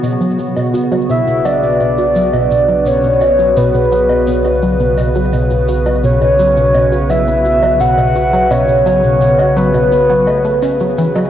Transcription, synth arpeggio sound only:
0.03 0.17 B2 medium
0.21 0.38 F#3 medium
0.39 0.55 B2 medium
0.56 0.73 B2 medium
0.74 0.82 F#4 medium
0.92 1.05 F#3 loud
1.09 1.23 B2 medium
1.27 1.40 B2 medium
1.45 1.62 F#3 medium
1.62 1.79 B2 medium
1.80 1.97 B2 medium
1.98 2.06 F#4 medium
2.15 2.29 F#3 medium
2.33 2.46 B2 medium
2.50 2.64 B2 medium
2.68 2.85 F#3 loud
2.86 3.02 B2 medium
3.04 3.21 B2 medium
3.21 3.29 F#4 medium
3.39 3.52 F#3 loud
3.57 3.70 B2 medium
3.74 3.87 B2 medium
3.92 4.09 F#3 loud
4.10 4.26 B2 medium
4.27 4.44 B2 medium
4.45 4.53 F#4 medium
4.63 4.76 F#3 medium
4.80 4.93 B2 loud
4.98 5.11 B2 medium
5.16 5.33 F#3 medium
5.33 5.50 B2 medium
5.51 5.68 B2 medium
5.69 5.77 F#4 medium
5.86 5.99 F#3 medium
6.04 6.17 B2 medium
6.22 6.35 B2 medium
6.39 6.56 F#3 medium
6.57 6.73 B2 medium
6.75 6.91 B2 medium
6.92 7.00 F#4 medium
7.10 7.23 F#3 medium
7.28 7.41 B2 loud
7.45 7.58 B2 medium
7.63 7.80 F#3 loud
7.80 7.96 B2 medium
7.98 8.15 B2 medium
8.16 8.24 F#4 medium
8.33 8.46 F#3 loud
8.51 8.64 B2 loud
8.69 8.82 B2 medium
8.86 9.03 F#3 medium
9.04 9.20 B2 medium
9.21 9.38 B2 medium
9.39 9.47 F#4 medium
9.57 9.70 F#3 loud
9.74 9.88 B2 medium
9.92 10.05 B2 medium
10.10 10.27 F#3 loud
10.27 10.41 A3 medium
10.45 10.58 A3 medium
10.63 10.76 C#4 medium
10.81 10.94 F#3 medium
10.98 11.06 E3 loud
11.16 11.24 F#3 loud

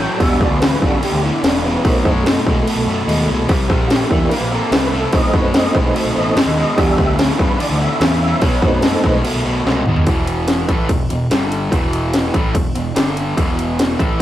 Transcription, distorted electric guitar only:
0.00 0.18 A2 medium
0.00 0.18 F#3 medium
0.20 0.39 E2 medium
0.20 0.39 B2 medium
0.40 0.59 E2 medium
0.40 0.59 B2 medium
0.62 0.80 E2 medium
0.62 0.80 C#3 medium
0.82 1.00 E2 medium
0.82 1.00 C#3 medium
1.02 1.21 E2 medium
1.02 1.21 D3 loud
1.22 1.41 E2 medium
1.22 1.42 D3 medium
1.43 1.61 E2 medium
1.43 1.62 C#3 medium
1.64 1.82 E2 medium
1.64 1.82 C#3 medium
1.84 2.03 B2 medium
1.84 2.03 F#3 medium
2.05 2.24 B2 medium
2.05 2.24 F#3 medium
2.26 2.44 B2 medium
2.26 2.44 G#3 medium
2.47 2.65 B2 medium
2.47 2.65 G#3 medium
2.67 2.85 B2 medium
2.67 2.85 A3 medium
2.88 3.06 B2 medium
2.88 3.06 A3 medium
3.08 3.26 B2 medium
3.08 3.26 G#3 medium
3.29 3.47 B2 medium
3.29 3.47 G#3 medium
3.48 3.67 C3 medium
3.48 3.67 G3 medium
3.69 3.88 C3 medium
3.69 3.88 G3 medium
3.90 4.08 C3 medium
3.90 4.08 A3 medium
4.11 4.29 C3 medium
4.11 4.29 A3 medium
4.32 4.50 C3 medium
4.32 4.50 A#3 loud
4.52 4.70 C3 medium
4.52 4.70 A#3 medium
4.71 4.90 C3 medium
4.71 4.90 A3 medium
4.92 5.11 C3 medium
4.92 5.11 A3 medium
5.13 5.31 B2 medium
5.13 5.31 F#3 loud
5.34 5.52 B2 medium
5.34 5.52 F#3 medium
5.54 5.73 B2 medium
5.54 5.73 G#3 loud
5.75 5.93 B2 medium
5.75 5.93 G#3 medium
5.95 6.13 B2 medium
5.95 6.13 A3 medium
6.15 6.34 B2 medium
6.15 6.34 A3 medium
6.36 6.54 B2 medium
6.36 6.55 G#3 loud
6.56 6.75 B2 medium
6.56 6.75 G#3 medium
6.76 6.95 E2 medium
6.76 6.95 B2 loud
6.96 7.15 E2 medium
6.96 7.16 B2 medium
7.17 7.36 E2 medium
7.17 7.36 C#3 medium
7.38 7.57 E2 medium
7.38 7.57 C#3 medium
7.58 7.77 E2 medium
7.58 7.78 D3 loud
7.79 7.98 E2 medium
7.79 7.98 D3 medium
8.01 8.19 E2 medium
8.01 8.19 C#3 loud
8.21 8.39 E2 medium
8.21 8.40 C#3 medium
8.41 8.60 B2 medium
8.41 8.60 F#3 loud
8.62 8.80 B2 medium
8.62 8.81 F#3 loud
8.83 9.01 B2 medium
8.83 9.01 G#3 loud
9.04 9.22 B2 medium
9.04 9.22 G#3 loud
9.24 9.42 B2 medium
9.24 9.43 A3 loud
9.45 9.63 B2 medium
9.45 9.63 A3 medium
9.66 9.84 B2 loud
9.66 9.84 G#3 loud
9.88 10.05 B2 medium
9.88 10.05 G#3 medium
10.07 10.68 E2 medium
10.07 10.68 B2 medium
10.07 10.68 E3 loud
10.69 10.88 A2 medium
10.69 10.88 E3 loud
10.69 10.89 A3 medium
10.89 11.05 E2 medium
10.89 11.06 B2 medium
11.09 11.26 E2 medium
11.09 11.26 B2 medium
11.30 11.71 G2 medium
11.30 11.71 D3 medium
11.30 11.71 G3 loud
11.71 12.32 E2 medium
11.71 12.33 B2 loud
11.71 12.33 E3 loud
12.34 12.53 A2 medium
12.34 12.54 E3 medium
12.34 12.54 A3 medium
12.55 12.71 E2 medium
12.55 12.71 B2 medium
12.75 12.91 E2 medium
12.75 12.91 B2 medium
12.95 13.36 G2 medium
12.95 13.36 D3 loud
12.95 13.36 G3 loud
13.37 13.98 E2 loud
13.37 13.98 B2 loud
13.37 13.98 E3 loud
13.98 14.18 A2 medium
13.98 14.19 E3 loud
13.98 14.19 A3 loud

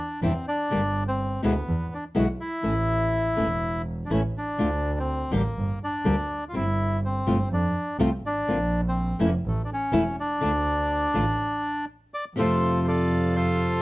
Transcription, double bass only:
0.22 0.42 E2 medium
0.71 1.40 G1 medium
1.43 1.64 D2 medium
1.67 1.88 E2 medium
2.16 2.36 B1 medium
2.63 3.33 A1 medium
3.36 4.06 E1 medium
4.10 4.31 A1 medium
4.58 5.28 D2 medium
5.31 5.52 A1 medium
5.56 5.77 G1 medium
6.05 6.26 D2 medium
6.54 7.23 G1 medium
7.26 7.47 G1 medium
7.50 7.71 F2 medium
7.99 8.19 C2 medium
8.24 8.46 G#1 soft
8.47 9.16 A#1 medium
9.20 9.40 F1 medium
9.44 9.64 A1 medium
9.93 10.13 E1 medium
10.41 11.10 D2 medium
11.14 11.35 A1 medium
12.36 13.81 F2 medium

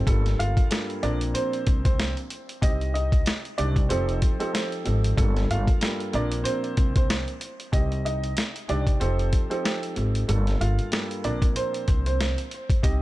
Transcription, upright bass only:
0.07 0.36 G1 loud
0.40 0.56 G1 medium
1.03 1.32 A#1 loud
1.67 2.13 C2 loud
2.63 3.22 C2 loud
3.59 3.88 C2 loud
3.91 4.20 F1 loud
4.87 5.15 G#1 loud
5.18 5.47 G1 loud
5.50 5.67 G1 medium
6.14 6.43 A#1 loud
6.78 7.24 C2 loud
7.73 8.33 C2 loud
8.69 8.98 C2 medium
9.01 9.30 F1 loud
9.97 10.26 G#1 medium
10.29 10.58 G1 loud
10.61 10.77 G1 medium
11.25 11.54 A#1 loud
11.88 12.34 C2 medium
12.84 13.01 C2 loud

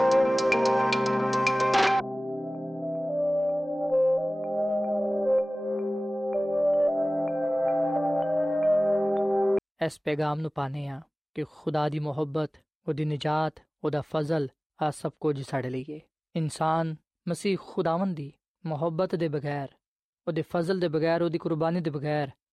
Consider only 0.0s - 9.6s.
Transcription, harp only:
0.00 0.52 A#3 medium
0.00 0.11 C4 medium
0.00 0.65 C5 medium
0.11 0.25 C4 medium
0.25 0.38 C4 medium
0.38 0.79 C4 medium
0.52 3.74 A#3 medium
0.66 1.33 C5 medium
0.79 0.92 C4 medium
0.93 1.06 C4 medium
1.06 1.19 C4 medium
1.20 1.46 C4 medium
1.33 1.60 C5 medium
1.47 1.87 C4 medium
1.60 3.58 C5 loud
1.74 4.09 G4 medium
1.87 4.87 C4 loud

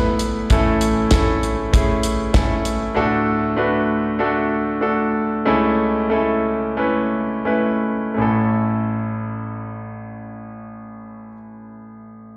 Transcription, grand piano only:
0.00 0.46 E2 medium
0.00 0.46 B2 medium
0.00 0.50 A3 medium
0.00 0.53 B3 medium
0.00 0.52 E4 medium
0.00 0.52 A4 loud
0.00 0.36 B4 medium
0.50 2.92 A2 medium
0.50 2.92 E3 medium
0.50 0.97 A3 medium
0.50 0.97 C#4 medium
0.50 0.97 E4 medium
0.50 0.98 A4 loud
1.11 1.58 A3 medium
1.11 1.58 C#4 medium
1.11 1.58 E4 medium
1.11 1.59 A4 medium
1.73 2.19 A3 medium
1.73 2.19 C#4 medium
1.73 2.20 E4 medium
1.73 2.20 G#4 medium
2.33 2.80 A3 medium
2.33 2.80 C#4 medium
2.33 2.81 E4 medium
2.33 2.81 A4 medium
2.94 5.42 D2 medium
2.94 5.42 A2 medium
2.94 3.41 A3 medium
2.94 3.42 D4 medium
2.94 3.42 F#4 medium
2.94 3.42 A4 medium
3.56 4.04 A3 medium
3.56 4.04 D4 medium
3.56 4.04 F#4 medium
3.56 4.04 B4 medium
4.19 4.66 A3 medium
4.19 4.67 D4 medium
4.19 4.67 F#4 medium
4.19 4.67 A4 medium
4.81 5.29 A3 medium
4.81 5.30 D4 medium
4.81 5.30 F#4 medium
4.81 5.30 A4 medium
5.45 8.14 C#2 medium
5.45 8.14 C#3 medium
5.45 5.95 A3 medium
5.45 5.95 C#4 medium
5.45 5.95 E4 medium
5.45 5.96 A4 medium
6.10 6.61 A3 medium
6.10 6.61 C#4 medium
6.10 6.61 E4 medium
6.10 6.62 A4 medium
6.77 7.29 A3 medium
6.77 7.29 C#4 medium
6.77 7.30 E4 medium
6.77 7.30 B4 medium
7.45 7.99 A3 medium
7.45 7.99 C#4 medium
7.45 8.00 E4 medium
7.45 8.00 B4 medium
8.14 11.32 A1 medium
8.14 11.28 A3 medium
8.14 11.30 C#4 soft
8.19 11.32 E4 medium
8.19 11.35 A4 medium

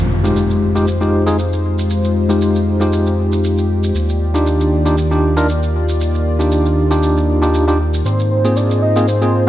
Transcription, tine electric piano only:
0.24 0.72 G#3 medium
0.24 0.72 D#4 medium
0.24 0.72 F4 medium
0.24 0.72 G4 medium
0.75 0.85 G#3 medium
0.75 0.85 D#4 medium
0.75 0.85 F4 medium
0.75 0.85 G4 medium
1.01 1.23 G#3 medium
1.01 1.23 D#4 medium
1.01 1.23 F4 medium
1.01 1.23 G4 medium
1.26 1.36 G#3 medium
1.26 1.36 D#4 medium
1.26 1.36 F4 medium
1.26 1.36 G#4 medium
2.29 2.77 G#3 medium
2.29 2.77 D#4 medium
2.29 2.77 F4 medium
2.29 2.77 G4 medium
2.80 3.93 G#3 medium
2.80 3.93 D#4 medium
2.80 3.94 F4 medium
2.80 3.94 G4 medium
4.34 4.82 D4 medium
4.34 4.82 D#4 medium
4.34 4.82 F4 medium
4.34 4.82 G4 medium
4.85 4.95 D4 medium
4.85 4.95 D#4 medium
4.85 4.95 F4 medium
4.85 4.95 G4 medium
5.11 5.33 D4 medium
5.11 5.33 D#4 medium
5.11 5.34 F4 medium
5.11 5.34 G4 medium
5.37 5.46 D4 medium
5.37 5.46 D#4 medium
5.37 5.46 F4 medium
5.37 5.46 A#4 loud
6.39 6.87 D4 medium
6.39 6.87 D#4 medium
6.39 6.87 F4 medium
6.39 6.88 G4 medium
6.90 7.39 D4 medium
6.90 7.39 D#4 medium
6.90 7.39 F4 medium
6.90 7.39 G4 medium
7.42 7.64 D4 medium
7.42 7.64 D#4 medium
7.42 7.64 F4 medium
7.42 7.64 G4 medium
7.67 7.77 D4 medium
7.67 7.77 D#4 medium
7.67 7.77 F4 medium
7.67 7.77 G4 medium
8.44 8.92 A#3 medium
8.44 8.92 C4 medium
8.44 8.93 F4 medium
8.44 8.93 G#4 medium
8.96 9.05 A#3 medium
8.96 9.05 C4 medium
8.96 9.05 F4 medium
8.96 9.05 G#4 medium
9.21 9.44 A#3 medium
9.21 9.44 C4 medium
9.21 9.44 F4 medium
9.21 9.44 G#4 medium

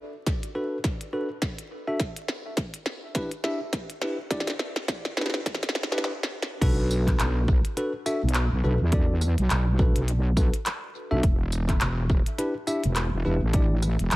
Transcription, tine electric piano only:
0.55 0.77 D4 medium
0.55 0.77 F#4 medium
0.55 0.77 A4 medium
0.55 0.77 B4 medium
1.13 1.28 D4 medium
1.13 1.28 F#4 medium
1.13 1.28 A4 medium
1.13 1.28 B4 medium
1.87 1.98 D4 medium
1.87 1.98 F#4 medium
1.87 1.98 A4 medium
1.87 1.98 E5 medium
3.15 3.30 D4 medium
3.15 3.30 E4 medium
3.15 3.30 G4 medium
3.15 3.30 B4 loud
3.44 3.59 D4 medium
3.44 3.59 E4 medium
3.44 3.59 G4 medium
3.44 3.59 E5 loud
4.02 4.17 D4 medium
4.02 4.17 E4 medium
4.02 4.17 G4 medium
4.02 4.17 B4 medium
4.31 4.52 D4 medium
4.31 4.52 E4 medium
4.31 4.52 G4 medium
4.31 4.52 D5 loud
5.17 5.39 D4 medium
5.17 5.39 E4 medium
5.17 5.39 G4 medium
5.17 5.39 B4 medium
5.92 6.11 D4 medium
5.92 6.11 E4 medium
5.92 6.11 G4 medium
5.92 6.11 B4 medium
6.61 7.48 D4 loud
6.61 7.48 F#4 medium
6.61 7.48 A4 medium
6.61 7.48 B4 loud
7.77 7.92 D4 medium
7.77 7.92 F#4 medium
7.77 7.92 A4 medium
7.77 7.92 B4 loud
8.06 8.21 D4 medium
8.06 8.21 F#4 medium
8.06 8.21 A4 medium
8.06 8.21 E5 loud
8.64 8.78 D4 medium
8.64 8.78 F#4 medium
8.64 8.78 A4 medium
8.64 8.78 B4 medium
8.93 9.14 D4 medium
8.93 9.14 F#4 medium
8.93 9.14 A4 medium
8.93 9.14 D5 loud
9.79 10.01 D4 medium
9.79 10.01 F#4 medium
9.79 10.01 A4 medium
9.79 10.01 B4 medium
10.37 10.51 D4 medium
10.37 10.51 F#4 medium
10.37 10.51 A4 medium
10.37 10.51 B4 medium
11.11 11.22 D4 medium
11.11 11.22 F#4 medium
11.11 11.22 A4 medium
11.11 11.22 E5 loud
12.38 12.53 D4 medium
12.38 12.53 E4 medium
12.38 12.53 G4 medium
12.38 12.53 B4 medium
12.67 12.82 D4 medium
12.67 12.82 E4 medium
12.67 12.82 G4 medium
12.67 12.82 E5 loud
13.25 13.40 D4 medium
13.25 13.40 E4 medium
13.25 13.40 G4 medium
13.25 13.40 B4 medium
13.54 13.76 D4 medium
13.54 13.76 E4 medium
13.54 13.76 G4 medium
13.54 13.76 D5 medium

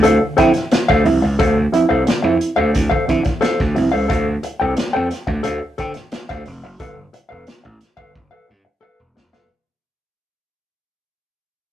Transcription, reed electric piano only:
0.04 0.11 C4 soft
0.04 0.11 E4 soft
0.21 0.33 D3 medium
0.38 0.50 F3 medium
0.38 0.50 C4 medium
0.38 0.50 E4 loud
0.71 0.79 C4 soft
0.71 0.79 E4 soft
0.89 1.00 D3 medium
1.05 1.17 F3 medium
1.05 1.17 C4 medium
1.05 1.17 E4 medium
1.39 1.51 D3 medium
1.73 1.84 F3 medium
1.73 1.85 C4 medium
1.73 1.85 E4 medium
2.07 2.19 D3 medium
2.24 2.35 F3 medium
2.24 2.36 C4 medium
2.24 2.36 E4 medium
2.41 2.48 C4 soft
2.41 2.48 E4 soft
2.75 2.82 C4 soft
2.75 2.82 E4 medium
2.92 3.03 D3 medium
3.08 3.20 F3 medium
3.08 3.20 C4 medium
3.08 3.20 E4 medium
3.42 3.49 C4 soft
3.42 3.49 E4 soft
3.59 3.71 D3 medium
3.75 3.87 F3 medium
3.75 3.87 C4 medium
3.75 3.88 E4 medium

